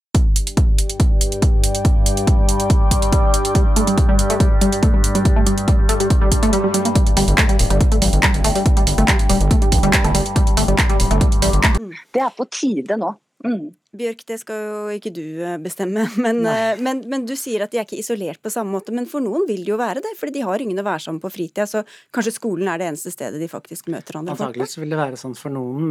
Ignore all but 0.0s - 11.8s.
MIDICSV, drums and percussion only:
0, 0, Header, 1, 2, 480
1, 0, Start_track
1, 0, Tempo, 425532
1, 165, Time_signature, 4, 2, 24, 8
1, 13283, End_track
2, 0, Start_track
2, 0, Title_t, "Drums"
2, 165, Note_on_c, 9, 36, 115
2, 165, Note_on_c, 9, 42, 67
2, 278, Note_off_c, 9, 36, 0
2, 278, Note_off_c, 9, 42, 0
2, 405, Note_on_c, 9, 42, 89
2, 518, Note_off_c, 9, 42, 0
2, 530, Note_on_c, 9, 42, 64
2, 643, Note_off_c, 9, 42, 0
2, 645, Note_on_c, 9, 36, 118
2, 645, Note_on_c, 9, 42, 66
2, 758, Note_off_c, 9, 36, 0
2, 758, Note_off_c, 9, 42, 0
2, 885, Note_on_c, 9, 42, 89
2, 998, Note_off_c, 9, 42, 0
2, 1010, Note_on_c, 9, 42, 65
2, 1123, Note_off_c, 9, 42, 0
2, 1125, Note_on_c, 9, 36, 112
2, 1125, Note_on_c, 9, 42, 64
2, 1238, Note_off_c, 9, 36, 0
2, 1238, Note_off_c, 9, 42, 0
2, 1365, Note_on_c, 9, 42, 97
2, 1478, Note_off_c, 9, 42, 0
2, 1490, Note_on_c, 9, 42, 64
2, 1603, Note_off_c, 9, 42, 0
2, 1605, Note_on_c, 9, 36, 117
2, 1605, Note_on_c, 9, 42, 67
2, 1718, Note_off_c, 9, 36, 0
2, 1718, Note_off_c, 9, 42, 0
2, 1845, Note_on_c, 9, 42, 92
2, 1958, Note_off_c, 9, 42, 0
2, 1970, Note_on_c, 9, 42, 69
2, 2083, Note_off_c, 9, 42, 0
2, 2085, Note_on_c, 9, 36, 117
2, 2085, Note_on_c, 9, 42, 67
2, 2198, Note_off_c, 9, 36, 0
2, 2198, Note_off_c, 9, 42, 0
2, 2325, Note_on_c, 9, 42, 91
2, 2438, Note_off_c, 9, 42, 0
2, 2450, Note_on_c, 9, 42, 67
2, 2563, Note_off_c, 9, 42, 0
2, 2565, Note_on_c, 9, 36, 120
2, 2565, Note_on_c, 9, 42, 68
2, 2678, Note_off_c, 9, 36, 0
2, 2678, Note_off_c, 9, 42, 0
2, 2805, Note_on_c, 9, 42, 89
2, 2918, Note_off_c, 9, 42, 0
2, 2930, Note_on_c, 9, 42, 68
2, 3043, Note_off_c, 9, 42, 0
2, 3045, Note_on_c, 9, 36, 120
2, 3045, Note_on_c, 9, 42, 66
2, 3158, Note_off_c, 9, 36, 0
2, 3158, Note_off_c, 9, 42, 0
2, 3285, Note_on_c, 9, 36, 60
2, 3285, Note_on_c, 9, 42, 95
2, 3398, Note_off_c, 9, 36, 0
2, 3398, Note_off_c, 9, 42, 0
2, 3410, Note_on_c, 9, 42, 66
2, 3523, Note_off_c, 9, 42, 0
2, 3525, Note_on_c, 9, 36, 119
2, 3525, Note_on_c, 9, 42, 67
2, 3638, Note_off_c, 9, 36, 0
2, 3638, Note_off_c, 9, 42, 0
2, 3765, Note_on_c, 9, 42, 93
2, 3878, Note_off_c, 9, 42, 0
2, 3890, Note_on_c, 9, 42, 69
2, 4003, Note_off_c, 9, 42, 0
2, 4005, Note_on_c, 9, 36, 120
2, 4005, Note_on_c, 9, 42, 67
2, 4117, Note_off_c, 9, 36, 0
2, 4118, Note_off_c, 9, 42, 0
2, 4245, Note_on_c, 9, 42, 94
2, 4358, Note_off_c, 9, 42, 0
2, 4370, Note_on_c, 9, 42, 65
2, 4483, Note_off_c, 9, 42, 0
2, 4485, Note_on_c, 9, 36, 126
2, 4485, Note_on_c, 9, 42, 68
2, 4598, Note_off_c, 9, 36, 0
2, 4598, Note_off_c, 9, 42, 0
2, 4725, Note_on_c, 9, 42, 87
2, 4838, Note_off_c, 9, 42, 0
2, 4850, Note_on_c, 9, 42, 68
2, 4963, Note_off_c, 9, 42, 0
2, 4965, Note_on_c, 9, 36, 125
2, 4965, Note_on_c, 9, 42, 65
2, 5078, Note_off_c, 9, 36, 0
2, 5078, Note_off_c, 9, 42, 0
2, 5205, Note_on_c, 9, 42, 93
2, 5317, Note_off_c, 9, 42, 0
2, 5330, Note_on_c, 9, 42, 65
2, 5443, Note_off_c, 9, 42, 0
2, 5445, Note_on_c, 9, 36, 127
2, 5445, Note_on_c, 9, 42, 66
2, 5557, Note_off_c, 9, 42, 0
2, 5558, Note_off_c, 9, 36, 0
2, 5685, Note_on_c, 9, 42, 90
2, 5797, Note_off_c, 9, 42, 0
2, 5810, Note_on_c, 9, 42, 65
2, 5923, Note_off_c, 9, 42, 0
2, 5925, Note_on_c, 9, 36, 120
2, 5925, Note_on_c, 9, 42, 66
2, 6037, Note_off_c, 9, 42, 0
2, 6038, Note_off_c, 9, 36, 0
2, 6165, Note_on_c, 9, 42, 89
2, 6278, Note_off_c, 9, 42, 0
2, 6290, Note_on_c, 9, 42, 62
2, 6403, Note_off_c, 9, 42, 0
2, 6405, Note_on_c, 9, 36, 125
2, 6405, Note_on_c, 9, 42, 63
2, 6517, Note_off_c, 9, 36, 0
2, 6518, Note_off_c, 9, 42, 0
2, 6645, Note_on_c, 9, 42, 88
2, 6757, Note_off_c, 9, 42, 0
2, 6770, Note_on_c, 9, 42, 66
2, 6883, Note_off_c, 9, 42, 0
2, 6885, Note_on_c, 9, 36, 116
2, 6885, Note_on_c, 9, 42, 63
2, 6997, Note_off_c, 9, 36, 0
2, 6997, Note_off_c, 9, 42, 0
2, 7125, Note_on_c, 9, 36, 62
2, 7125, Note_on_c, 9, 42, 93
2, 7237, Note_off_c, 9, 36, 0
2, 7237, Note_off_c, 9, 42, 0
2, 7250, Note_on_c, 9, 42, 62
2, 7363, Note_off_c, 9, 42, 0
2, 7365, Note_on_c, 9, 42, 65
2, 7477, Note_off_c, 9, 42, 0
2, 7605, Note_on_c, 9, 42, 86
2, 7717, Note_off_c, 9, 42, 0
2, 7730, Note_on_c, 9, 42, 66
2, 7842, Note_off_c, 9, 42, 0
2, 7845, Note_on_c, 9, 36, 115
2, 7845, Note_on_c, 9, 42, 83
2, 7957, Note_off_c, 9, 36, 0
2, 7958, Note_off_c, 9, 42, 0
2, 7970, Note_on_c, 9, 42, 55
2, 8083, Note_off_c, 9, 42, 0
2, 8085, Note_on_c, 9, 46, 104
2, 8198, Note_off_c, 9, 46, 0
2, 8210, Note_on_c, 9, 42, 53
2, 8323, Note_off_c, 9, 42, 0
2, 8325, Note_on_c, 9, 36, 122
2, 8325, Note_on_c, 9, 39, 123
2, 8325, Note_on_c, 9, 42, 84
2, 8437, Note_off_c, 9, 36, 0
2, 8438, Note_off_c, 9, 39, 0
2, 8438, Note_off_c, 9, 42, 0
2, 8450, Note_on_c, 9, 42, 56
2, 8563, Note_off_c, 9, 42, 0
2, 8565, Note_on_c, 9, 46, 102
2, 8678, Note_off_c, 9, 46, 0
2, 8690, Note_on_c, 9, 42, 54
2, 8803, Note_off_c, 9, 42, 0
2, 8805, Note_on_c, 9, 36, 116
2, 8805, Note_on_c, 9, 42, 81
2, 8918, Note_off_c, 9, 36, 0
2, 8918, Note_off_c, 9, 42, 0
2, 8930, Note_on_c, 9, 42, 55
2, 9043, Note_off_c, 9, 42, 0
2, 9045, Note_on_c, 9, 46, 109
2, 9158, Note_off_c, 9, 46, 0
2, 9170, Note_on_c, 9, 42, 52
2, 9283, Note_off_c, 9, 42, 0
2, 9285, Note_on_c, 9, 36, 120
2, 9285, Note_on_c, 9, 39, 123
2, 9285, Note_on_c, 9, 42, 84
2, 9397, Note_off_c, 9, 36, 0
2, 9398, Note_off_c, 9, 39, 0
2, 9398, Note_off_c, 9, 42, 0
2, 9410, Note_on_c, 9, 42, 55
2, 9523, Note_off_c, 9, 42, 0
2, 9525, Note_on_c, 9, 46, 105
2, 9638, Note_off_c, 9, 46, 0
2, 9650, Note_on_c, 9, 46, 63
2, 9763, Note_off_c, 9, 46, 0
2, 9765, Note_on_c, 9, 36, 122
2, 9765, Note_on_c, 9, 42, 83
2, 9877, Note_off_c, 9, 36, 0
2, 9878, Note_off_c, 9, 42, 0
2, 9890, Note_on_c, 9, 42, 54
2, 10003, Note_off_c, 9, 42, 0
2, 10005, Note_on_c, 9, 46, 104
2, 10118, Note_off_c, 9, 46, 0
2, 10130, Note_on_c, 9, 42, 53
2, 10243, Note_off_c, 9, 42, 0
2, 10245, Note_on_c, 9, 36, 120
2, 10245, Note_on_c, 9, 39, 121
2, 10245, Note_on_c, 9, 42, 85
2, 10357, Note_off_c, 9, 36, 0
2, 10358, Note_off_c, 9, 39, 0
2, 10358, Note_off_c, 9, 42, 0
2, 10370, Note_on_c, 9, 42, 56
2, 10483, Note_off_c, 9, 42, 0
2, 10485, Note_on_c, 9, 46, 107
2, 10598, Note_off_c, 9, 46, 0
2, 10610, Note_on_c, 9, 42, 56
2, 10723, Note_off_c, 9, 42, 0
2, 10725, Note_on_c, 9, 36, 124
2, 10725, Note_on_c, 9, 42, 81
2, 10837, Note_off_c, 9, 36, 0
2, 10837, Note_off_c, 9, 42, 0
2, 10850, Note_on_c, 9, 42, 54
2, 10963, Note_off_c, 9, 42, 0
2, 10965, Note_on_c, 9, 36, 64
2, 10965, Note_on_c, 9, 46, 111
2, 11078, Note_off_c, 9, 36, 0
2, 11078, Note_off_c, 9, 46, 0
2, 11090, Note_on_c, 9, 42, 54
2, 11203, Note_off_c, 9, 42, 0
2, 11205, Note_on_c, 9, 36, 120
2, 11205, Note_on_c, 9, 39, 124
2, 11205, Note_on_c, 9, 42, 85
2, 11318, Note_off_c, 9, 36, 0
2, 11318, Note_off_c, 9, 39, 0
2, 11318, Note_off_c, 9, 42, 0
2, 11331, Note_on_c, 9, 42, 53
2, 11443, Note_off_c, 9, 42, 0
2, 11445, Note_on_c, 9, 46, 105
2, 11558, Note_off_c, 9, 46, 0
2, 11571, Note_on_c, 9, 42, 55
2, 11683, Note_off_c, 9, 42, 0
2, 11685, Note_on_c, 9, 36, 126
2, 11686, Note_on_c, 9, 42, 81
2, 11798, Note_off_c, 9, 36, 0
2, 11798, Note_off_c, 9, 42, 0
2, 11810, Note_on_c, 9, 42, 53
2, 11923, Note_off_c, 9, 42, 0
2, 11925, Note_on_c, 9, 46, 111
2, 12038, Note_off_c, 9, 46, 0
2, 12051, Note_on_c, 9, 42, 52
2, 12163, Note_off_c, 9, 42, 0
2, 12165, Note_on_c, 9, 36, 125
2, 12166, Note_on_c, 9, 39, 118
2, 12166, Note_on_c, 9, 42, 82
2, 12278, Note_off_c, 9, 36, 0
2, 12278, Note_off_c, 9, 39, 0
2, 12278, Note_off_c, 9, 42, 0
2, 12290, Note_on_c, 9, 42, 56
2, 12403, Note_off_c, 9, 42, 0
2, 12405, Note_on_c, 9, 46, 104
2, 12518, Note_off_c, 9, 46, 0
2, 12530, Note_on_c, 9, 42, 55
2, 12643, Note_off_c, 9, 42, 0
2, 12645, Note_on_c, 9, 36, 122
2, 12645, Note_on_c, 9, 42, 80
2, 12758, Note_off_c, 9, 36, 0
2, 12758, Note_off_c, 9, 42, 0
2, 12770, Note_on_c, 9, 42, 54
2, 12883, Note_off_c, 9, 42, 0
2, 12885, Note_on_c, 9, 46, 114
2, 12997, Note_off_c, 9, 46, 0
2, 13010, Note_on_c, 9, 42, 52
2, 13122, Note_off_c, 9, 42, 0
2, 13125, Note_on_c, 9, 36, 126
2, 13125, Note_on_c, 9, 39, 115
2, 13125, Note_on_c, 9, 42, 81
2, 13238, Note_off_c, 9, 36, 0
2, 13238, Note_off_c, 9, 39, 0
2, 13238, Note_off_c, 9, 42, 0
2, 13283, End_track
0, 0, End_of_file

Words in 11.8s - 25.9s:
Mm. Det er på tide nå. Mm. Bjørk, det skal jo ikke du eh, bestemme, men, eh, men, men, du sier at de er ikke isolert på samme måte. Men for noen vil de jo være det, fordi de har ingen å være sammen på fritida. Så kanskje skolen er det eneste stedet de faktisk møter andre Antagelig så vil det være sånn for noen,